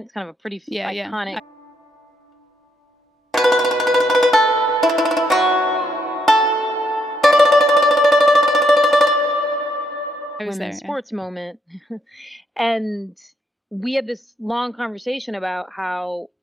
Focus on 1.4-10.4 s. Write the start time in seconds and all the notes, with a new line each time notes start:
Already playing: D4
3.34 B2 B4
3.44 B4
3.52 B4
3.59 B4
3.65 B4
3.71 B4
3.80 B4
3.87 B4
3.94 B4
4.00 B4
4.10 B4
4.15 B4
4.23 B4
4.33 A4
4.83 E4
4.89 E4
4.98 E4
5.05 E4
5.11 E4
5.17 E4
5.30 F#3 F#4
5.79 F4
5.91 E4
6.28 A4
7.23 D3 D5
7.33 D5
7.39 D5
7.45 D5
7.52 D5
7.61 D5
7.69 D5
7.77 D5
7.82 D5
7.91 D5
7.97 D5
8.04 D5
8.12 D5
8.20 D5
8.28 D5
8.35 D5
8.43 D5
8.48 D5
8.55 D5
8.62 D5
8.69 D5
8.77 D5
8.84 D5
8.93 D5
9.01 D5
9.07 D5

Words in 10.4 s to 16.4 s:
women's there, sports yeah. moment. and we had this long conversation about how